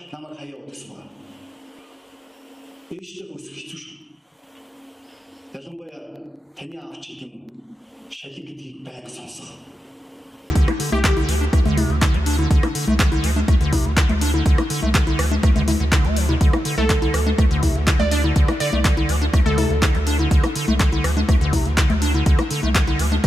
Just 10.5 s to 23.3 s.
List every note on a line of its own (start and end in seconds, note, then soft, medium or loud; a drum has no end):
10.55 10.65 D2 loud
10.55 10.69 D3 loud
10.55 kick loud
10.55 closed hi-hat loud
10.68 10.72 D4 medium
10.68 cross-stick medium
10.68 closed hi-hat soft
10.68 high conga medium
10.80 10.90 D3 medium
10.80 open hi-hat loud
10.92 11.25 C2 medium
10.92 10.99 A3 medium
10.92 11.00 G4 medium
10.92 high conga soft
10.92 low conga loud
11.04 11.15 D3 medium
11.04 11.12 G4 medium
11.04 kick loud
11.04 clap loud
11.04 closed hi-hat loud
11.17 11.30 D3 medium
11.17 closed hi-hat soft
11.17 high conga medium
11.28 11.48 D2 medium
11.28 11.35 F3 medium
11.28 open hi-hat loud
11.41 11.45 D4 medium
11.53 11.86 D2 medium
11.53 11.60 A3 loud
11.53 kick loud
11.53 cross-stick medium
11.53 closed hi-hat loud
11.53 high conga soft
11.65 11.79 D3 loud
11.65 closed hi-hat soft
11.65 low conga loud
11.77 11.91 C3 loud
11.77 open hi-hat loud
11.77 high conga medium
11.77 low conga loud
11.90 12.09 D2 medium
11.90 11.96 D3 medium
11.90 closed hi-hat soft
12.02 12.16 D3 medium
12.02 kick loud
12.02 clap loud
12.02 closed hi-hat medium
12.02 high conga soft
12.14 12.47 D2 loud
12.14 12.18 A3 medium
12.14 closed hi-hat soft
12.26 12.36 D4 medium
12.26 open hi-hat loud
12.39 12.48 D3 medium
12.39 closed hi-hat soft
12.39 high conga medium
12.51 12.60 D2 medium
12.51 12.64 D3 loud
12.51 kick loud
12.51 closed hi-hat medium
12.63 12.67 D4 medium
12.63 cross-stick medium
12.63 closed hi-hat soft
12.63 high conga medium
12.75 12.85 D3 medium
12.75 open hi-hat loud
12.87 13.20 C2 medium
12.87 12.94 A3 medium
12.87 high conga soft
12.87 low conga loud
12.99 13.10 D3 medium
12.99 kick loud
12.99 clap loud
12.99 closed hi-hat medium
13.12 13.25 D3 medium
13.12 closed hi-hat soft
13.12 high conga medium
13.24 13.43 D2 medium
13.24 13.31 F3 medium
13.24 open hi-hat loud
13.36 13.40 D4 medium
13.36 low conga medium
13.48 13.81 D2 medium
13.48 13.55 A3 loud
13.48 kick loud
13.48 cross-stick medium
13.48 closed hi-hat medium
13.48 high conga soft
13.61 13.74 D3 loud
13.61 closed hi-hat soft
13.73 13.87 C3 loud
13.73 kick medium
13.73 open hi-hat loud
13.73 high conga medium
13.85 14.04 D2 medium
13.85 13.92 D3 medium
13.85 closed hi-hat soft
13.97 14.11 D3 medium
13.97 kick loud
13.97 clap loud
13.97 closed hi-hat medium
13.97 high conga soft
14.09 14.42 D2 medium
14.09 14.13 A3 medium
14.09 closed hi-hat soft
14.09 low conga medium
14.21 14.32 D4 medium
14.21 open hi-hat loud
14.34 14.44 D3 medium
14.34 high conga medium
14.46 14.56 D2 medium
14.46 14.60 D3 loud
14.46 kick loud
14.46 closed hi-hat medium
14.58 14.62 D4 medium
14.58 cross-stick medium
14.58 closed hi-hat soft
14.58 high conga medium
14.70 14.80 D3 medium
14.70 open hi-hat loud
14.83 15.15 C2 medium
14.83 14.89 A3 medium
14.83 high conga soft
14.83 low conga loud
14.94 15.05 D3 medium
14.94 kick loud
14.94 clap loud
14.94 closed hi-hat medium
15.07 15.20 D3 medium
15.07 closed hi-hat soft
15.07 high conga medium
15.19 15.38 D2 medium
15.19 15.26 F3 medium
15.19 cross-stick medium
15.19 open hi-hat loud
15.31 15.35 D4 medium
15.31 low conga medium
15.43 15.76 D2 medium
15.43 15.50 A3 loud
15.43 kick loud
15.43 cross-stick medium
15.43 closed hi-hat medium
15.43 high conga soft
15.56 15.62 D3 loud
15.56 closed hi-hat soft
15.56 low conga loud
15.68 15.72 D3 medium
15.68 open hi-hat loud
15.68 high conga medium
15.68 low conga loud
15.80 15.99 D2 medium
15.80 15.84 D3 medium
15.92 16.06 D3 loud
15.92 kick loud
15.92 clap loud
15.92 closed hi-hat medium
15.92 high conga soft
16.05 16.37 D2 medium
16.05 16.18 A3 medium
16.05 closed hi-hat soft
16.17 16.27 F3 medium
16.17 open hi-hat loud
16.29 16.35 C3 medium
16.29 high conga medium
16.41 16.51 D2 loud
16.41 16.55 D3 loud
16.41 kick loud
16.41 closed hi-hat medium
16.53 16.57 D4 medium
16.53 cross-stick medium
16.53 closed hi-hat soft
16.53 high conga medium
16.65 16.76 D3 medium
16.65 open hi-hat loud
16.78 17.10 C2 medium
16.78 16.84 A3 medium
16.78 16.90 A4 medium
16.78 high conga soft
16.78 low conga medium
16.90 17.00 D3 medium
16.90 kick loud
16.90 clap loud
16.90 closed hi-hat medium
17.02 17.15 D3 medium
17.02 closed hi-hat soft
17.02 high conga medium
17.14 17.33 D2 medium
17.14 17.21 F3 medium
17.14 cross-stick medium
17.14 open hi-hat loud
17.27 17.30 D4 medium
17.27 low conga medium
17.38 17.71 D2 medium
17.38 17.45 A3 loud
17.38 kick loud
17.38 cross-stick medium
17.38 closed hi-hat medium
17.38 high conga soft
17.51 17.64 D3 loud
17.51 closed hi-hat soft
17.63 17.77 C3 loud
17.63 kick medium
17.63 open hi-hat loud
17.63 high conga medium
17.75 17.94 D2 medium
17.75 17.82 D3 medium
17.75 closed hi-hat soft
17.87 18.01 D3 medium
17.87 kick loud
17.87 clap loud
17.87 closed hi-hat medium
17.87 high conga soft
18.00 18.32 D2 medium
18.00 18.04 A3 medium
18.00 18.07 D5 medium
18.00 closed hi-hat soft
18.00 low conga medium
18.11 18.22 D4 medium
18.11 18.20 D5 medium
18.11 open hi-hat loud
18.24 18.34 D3 medium
18.24 high conga medium
18.36 18.46 D2 loud
18.36 18.50 D3 loud
18.36 kick loud
18.36 closed hi-hat medium
18.48 18.52 D4 medium
18.48 cross-stick medium
18.48 closed hi-hat soft
18.48 high conga medium
18.60 18.71 D3 medium
18.60 18.73 D5 loud
18.60 open hi-hat loud
18.73 19.05 C2 medium
18.73 18.79 A3 medium
18.73 high conga soft
18.73 low conga medium
18.85 18.95 D3 medium
18.85 kick loud
18.85 clap loud
18.85 closed hi-hat medium
18.97 19.11 D3 medium
18.97 closed hi-hat soft
18.97 high conga medium
19.09 19.28 D2 medium
19.09 19.16 F3 medium
19.09 open hi-hat loud
19.22 19.26 D4 medium
19.22 closed hi-hat soft
19.34 19.66 D2 medium
19.34 19.40 A3 loud
19.34 kick loud
19.34 cross-stick medium
19.34 closed hi-hat medium
19.34 high conga soft
19.46 19.60 D3 loud
19.46 19.54 A4 medium
19.46 closed hi-hat soft
19.46 low conga medium
19.58 19.72 C3 loud
19.58 19.66 A4 medium
19.58 open hi-hat loud
19.58 high conga medium
19.58 low conga medium
19.70 19.89 D2 medium
19.70 19.77 D3 medium
19.70 closed hi-hat soft
19.82 19.96 D3 medium
19.82 kick loud
19.82 clap loud
19.82 closed hi-hat medium
19.82 high conga soft
19.95 20.27 D2 medium
19.95 19.99 A3 medium
19.95 closed hi-hat soft
20.07 20.17 D4 medium
20.07 open hi-hat loud
20.19 20.29 D3 medium
20.19 closed hi-hat soft
20.19 high conga medium
20.31 20.41 D2 loud
20.31 20.45 D3 loud
20.31 kick loud
20.31 closed hi-hat medium
20.44 20.48 D4 medium
20.44 cross-stick medium
20.44 closed hi-hat soft
20.44 high conga medium
20.55 20.66 D3 medium
20.55 open hi-hat loud
20.68 21.00 C2 medium
20.68 20.75 A3 medium
20.68 closed hi-hat soft
20.68 high conga soft
20.68 low conga medium
20.80 20.90 D3 medium
20.80 kick loud
20.80 clap loud
20.80 closed hi-hat loud
20.92 21.06 D3 medium
20.92 closed hi-hat soft
20.92 high conga medium
21.04 21.24 D2 medium
21.04 21.11 F3 medium
21.04 cross-stick medium
21.04 open hi-hat loud
21.17 21.21 D4 medium
21.17 closed hi-hat soft
21.17 low conga medium
21.29 21.61 D2 medium
21.29 21.36 A3 loud
21.29 kick loud
21.29 cross-stick medium
21.29 closed hi-hat medium
21.29 high conga soft
21.41 21.55 D3 loud
21.41 closed hi-hat soft
21.53 21.67 C3 loud
21.53 kick medium
21.53 open hi-hat loud
21.53 high conga medium
21.65 21.85 D2 medium
21.65 21.72 D3 medium
21.65 closed hi-hat soft
21.77 21.91 D3 medium
21.77 kick loud
21.77 clap loud
21.77 closed hi-hat loud
21.77 high conga soft
21.90 22.22 D2 loud
21.90 21.94 A3 medium
21.90 closed hi-hat soft
21.90 low conga medium
22.02 22.12 D4 medium
22.02 open hi-hat loud
22.14 22.24 D3 medium
22.14 closed hi-hat soft
22.14 high conga medium
22.26 22.36 D2 loud
22.26 22.40 D3 loud
22.26 kick loud
22.26 closed hi-hat loud
22.39 22.43 D4 medium
22.39 cross-stick medium
22.39 closed hi-hat soft
22.39 high conga medium
22.51 22.61 D3 medium
22.51 open hi-hat loud
22.63 22.95 C2 medium
22.63 22.70 A3 medium
22.63 high conga soft
22.63 low conga medium
22.75 22.85 D3 medium
22.75 kick loud
22.75 clap loud
22.75 closed hi-hat medium
22.87 23.01 D3 medium
22.87 closed hi-hat soft
22.87 high conga medium
22.99 23.19 D2 medium
22.99 23.06 F3 medium
22.99 open hi-hat loud
23.12 23.16 D4 medium
23.12 closed hi-hat soft
23.12 low conga medium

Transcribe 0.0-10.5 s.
намайг хаяа удагсан байна. Ээжтэй өсөх хэцүү шүү. Ялангуяа таны аав чи тийм шалиг гэдгийг байг сонсох.